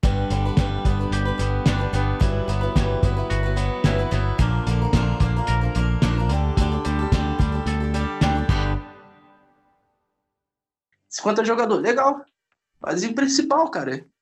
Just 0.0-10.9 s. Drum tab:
CC |--------|--------|--------|-------x|
HH |xxxxxxxx|xxxxxxxx|xxxxxxxx|xxxxxxx-|
SD |--o---o-|--o---oo|--o---o-|--o---o-|
BD |o-oo----|o-oo----|o-oo----|o-oo---o|

CC |--------|
HH |--------|
SD |--------|
BD |--------|